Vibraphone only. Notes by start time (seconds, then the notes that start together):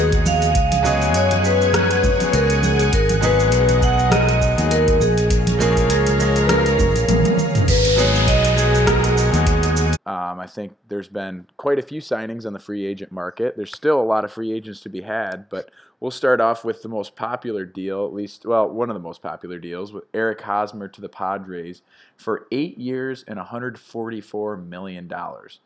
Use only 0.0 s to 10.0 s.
Already playing: G#4
0.27 F5
0.86 D#5
1.16 C#5
1.46 B4
2.35 A#4
2.64 G#4
2.94 A#4
3.24 B4
3.83 F#5
4.13 D#5
4.71 A#4
5.01 G#4
5.60 A#4
5.90 G#4
6.44 B4
6.50 A#4
7.69 B4
7.98 C#5
8.28 D#5
8.57 G#4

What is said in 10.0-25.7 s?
Um, I think there's been quite a few signings on the free agent market. There's still a lot of free agents to be had, but We'll start off with the most popular deal, at least, well, one of the most popular deals with Eric Hosmer to the Padres for eight years and $144 million.